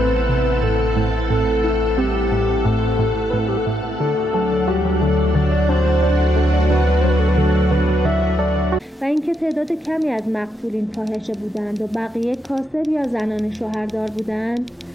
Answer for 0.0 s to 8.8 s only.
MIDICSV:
0, 0, Header, 1, 7, 480
1, 0, Start_track
1, 0, Tempo, 674157
1, 929, Time_signature, 4, 2, 24, 8
1, 6261, End_track
2, 0, Start_track
2, 0, Title_t, "Synth texture"
2, 0, Program_c, 0, 99
2, 0, Note_on_c, 0, 64, 89
2, 0, Note_on_c, 0, 78, 90
2, 6261, Note_off_c, 0, 64, 0
2, 6261, Note_off_c, 0, 78, 0
2, 6261, End_track
3, 0, Start_track
3, 0, Title_t, "Soft synth lead"
3, 0, Program_c, 1, 80
3, 0, Note_on_c, 1, 71, 110
3, 451, Note_on_c, 1, 69, 105
3, 462, Note_off_c, 1, 71, 0
3, 810, Note_off_c, 1, 69, 0
3, 930, Note_on_c, 1, 69, 110
3, 1411, Note_on_c, 1, 67, 98
3, 1421, Note_off_c, 1, 69, 0
3, 1890, Note_on_c, 1, 69, 90
3, 1901, Note_off_c, 1, 67, 0
3, 2351, Note_on_c, 1, 71, 76
3, 2361, Note_off_c, 1, 69, 0
3, 2415, Note_on_c, 1, 69, 75
3, 2426, Note_off_c, 1, 71, 0
3, 2480, Note_on_c, 1, 67, 74
3, 2491, Note_off_c, 1, 69, 0
3, 2543, Note_on_c, 1, 69, 73
3, 2554, Note_off_c, 1, 67, 0
3, 2609, Note_off_c, 1, 69, 0
3, 2850, Note_on_c, 1, 69, 104
3, 3331, Note_on_c, 1, 67, 94
3, 3342, Note_off_c, 1, 69, 0
3, 3569, Note_on_c, 1, 69, 98
3, 3579, Note_off_c, 1, 67, 0
3, 3808, Note_on_c, 1, 74, 113
3, 3819, Note_off_c, 1, 69, 0
3, 4051, Note_on_c, 1, 72, 104
3, 4062, Note_off_c, 1, 74, 0
3, 4530, Note_off_c, 1, 72, 0
3, 4772, Note_on_c, 1, 71, 100
3, 4989, Note_on_c, 1, 72, 80
3, 5000, Note_off_c, 1, 71, 0
3, 5053, Note_on_c, 1, 71, 81
3, 5064, Note_off_c, 1, 72, 0
3, 5120, Note_on_c, 1, 69, 80
3, 5131, Note_off_c, 1, 71, 0
3, 5185, Note_on_c, 1, 71, 78
3, 5196, Note_off_c, 1, 69, 0
3, 5254, Note_on_c, 1, 69, 98
3, 5264, Note_off_c, 1, 71, 0
3, 5492, Note_on_c, 1, 71, 100
3, 5503, Note_off_c, 1, 69, 0
3, 5732, Note_on_c, 1, 76, 117
3, 5743, Note_off_c, 1, 71, 0
3, 5972, Note_on_c, 1, 74, 107
3, 5982, Note_off_c, 1, 76, 0
3, 6261, Note_off_c, 1, 74, 0
3, 6261, End_track
4, 0, Start_track
4, 0, Title_t, "Harp"
4, 0, Program_c, 2, 46
4, 2847, Note_on_c, 2, 74, 96
4, 2969, Note_on_c, 2, 66, 74
4, 3087, Note_on_c, 2, 54, 97
4, 3205, Note_off_c, 2, 74, 0
4, 3208, Note_on_c, 2, 74, 98
4, 3325, Note_off_c, 2, 66, 0
4, 3327, Note_on_c, 2, 66, 81
4, 3439, Note_off_c, 2, 54, 0
4, 3448, Note_on_c, 2, 54, 99
4, 3567, Note_off_c, 2, 74, 0
4, 3569, Note_on_c, 2, 74, 101
4, 3686, Note_off_c, 2, 66, 0
4, 3689, Note_on_c, 2, 66, 74
4, 3801, Note_off_c, 2, 54, 0
4, 3809, Note_on_c, 2, 54, 97
4, 3925, Note_off_c, 2, 74, 0
4, 3928, Note_on_c, 2, 74, 98
4, 4045, Note_off_c, 2, 66, 0
4, 4048, Note_on_c, 2, 66, 74
4, 4159, Note_off_c, 2, 54, 0
4, 4168, Note_on_c, 2, 54, 96
4, 4286, Note_off_c, 2, 74, 0
4, 4289, Note_on_c, 2, 74, 99
4, 4406, Note_off_c, 2, 66, 0
4, 4409, Note_on_c, 2, 66, 74
4, 4521, Note_off_c, 2, 54, 0
4, 4529, Note_on_c, 2, 54, 99
4, 4646, Note_off_c, 2, 74, 0
4, 4649, Note_on_c, 2, 74, 101
4, 4766, Note_off_c, 2, 66, 0
4, 4769, Note_on_c, 2, 66, 81
4, 4879, Note_off_c, 2, 54, 0
4, 4888, Note_on_c, 2, 54, 99
4, 5005, Note_off_c, 2, 74, 0
4, 5008, Note_on_c, 2, 74, 99
4, 5126, Note_off_c, 2, 66, 0
4, 5128, Note_on_c, 2, 66, 74
4, 5239, Note_off_c, 2, 54, 0
4, 5247, Note_on_c, 2, 54, 97
4, 5365, Note_off_c, 2, 74, 0
4, 5367, Note_on_c, 2, 74, 100
4, 5485, Note_off_c, 2, 66, 0
4, 5488, Note_on_c, 2, 66, 74
4, 5600, Note_off_c, 2, 54, 0
4, 5609, Note_on_c, 2, 54, 103
4, 5725, Note_off_c, 2, 74, 0
4, 5728, Note_on_c, 2, 74, 99
4, 5845, Note_off_c, 2, 66, 0
4, 5848, Note_on_c, 2, 66, 74
4, 5959, Note_off_c, 2, 54, 0
4, 5967, Note_on_c, 2, 54, 100
4, 6084, Note_off_c, 2, 74, 0
4, 6087, Note_on_c, 2, 74, 104
4, 6204, Note_off_c, 2, 66, 0
4, 6207, Note_on_c, 2, 66, 83
4, 6261, Note_off_c, 2, 54, 0
4, 6261, Note_off_c, 2, 66, 0
4, 6261, Note_off_c, 2, 74, 0
4, 6261, End_track
5, 0, Start_track
5, 0, Title_t, "String machine"
5, 0, Program_c, 3, 50
5, 0, Note_on_c, 3, 60, 83
5, 0, Note_on_c, 3, 64, 75
5, 0, Note_on_c, 3, 69, 78
5, 2849, Note_on_c, 3, 62, 80
5, 3368, Note_on_c, 3, 66, 76
5, 3505, Note_off_c, 3, 60, 0
5, 4010, Note_off_c, 3, 64, 0
5, 6261, Note_off_c, 3, 62, 0
5, 6261, Note_off_c, 3, 66, 0
5, 6261, Note_off_c, 3, 69, 0
5, 6261, End_track
6, 0, Start_track
6, 0, Title_t, "Synth arpeggio sound"
6, 0, Program_c, 4, 84
6, 207, Note_on_c, 4, 48, 74
6, 436, Note_off_c, 4, 48, 0
6, 446, Note_on_c, 4, 45, 78
6, 676, Note_off_c, 4, 45, 0
6, 686, Note_on_c, 4, 45, 101
6, 789, Note_off_c, 4, 45, 0
6, 928, Note_on_c, 4, 45, 81
6, 1030, Note_off_c, 4, 45, 0
6, 1167, Note_on_c, 4, 64, 74
6, 1337, Note_off_c, 4, 64, 0
6, 1408, Note_on_c, 4, 60, 100
6, 1637, Note_off_c, 4, 60, 0
6, 1648, Note_on_c, 4, 45, 78
6, 1818, Note_off_c, 4, 45, 0
6, 1888, Note_on_c, 4, 45, 100
6, 2117, Note_off_c, 4, 45, 0
6, 2128, Note_on_c, 4, 45, 101
6, 2230, Note_off_c, 4, 45, 0
6, 2371, Note_on_c, 4, 45, 79
6, 2539, Note_off_c, 4, 45, 0
6, 2610, Note_on_c, 4, 45, 74
6, 2711, Note_off_c, 4, 45, 0
6, 2850, Note_on_c, 4, 50, 82
6, 2951, Note_off_c, 4, 50, 0
6, 3091, Note_on_c, 4, 69, 75
6, 3259, Note_off_c, 4, 69, 0
6, 3330, Note_on_c, 4, 66, 103
6, 3558, Note_off_c, 4, 66, 0
6, 3572, Note_on_c, 4, 50, 76
6, 3740, Note_off_c, 4, 50, 0
6, 3811, Note_on_c, 4, 50, 100
6, 4038, Note_off_c, 4, 50, 0
6, 4051, Note_on_c, 4, 62, 76
6, 4219, Note_off_c, 4, 62, 0
6, 4291, Note_on_c, 4, 62, 79
6, 4518, Note_off_c, 4, 62, 0
6, 4530, Note_on_c, 4, 57, 76
6, 4758, Note_off_c, 4, 57, 0
6, 4770, Note_on_c, 4, 50, 83
6, 4871, Note_off_c, 4, 50, 0
6, 5011, Note_on_c, 4, 54, 72
6, 5238, Note_off_c, 4, 54, 0
6, 5250, Note_on_c, 4, 50, 77
6, 5478, Note_off_c, 4, 50, 0
6, 5490, Note_on_c, 4, 50, 102
6, 5591, Note_off_c, 4, 50, 0
6, 5730, Note_on_c, 4, 50, 82
6, 5831, Note_off_c, 4, 50, 0
6, 5972, Note_on_c, 4, 69, 79
6, 6140, Note_off_c, 4, 69, 0
6, 6210, Note_on_c, 4, 66, 102
6, 6261, Note_off_c, 4, 66, 0
6, 6261, End_track
7, 0, Start_track
7, 0, Title_t, "Sub bass"
7, 0, Program_c, 5, 38
7, 0, Note_on_c, 5, 33, 87
7, 2825, Note_off_c, 5, 33, 0
7, 2848, Note_on_c, 5, 38, 86
7, 6261, Note_off_c, 5, 38, 0
7, 6261, End_track
0, 0, End_of_file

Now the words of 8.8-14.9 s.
و اینکه تعداد کمی از مقتولین فاحشه بودند و بقیه کاسب یا زنان شوهردار بودند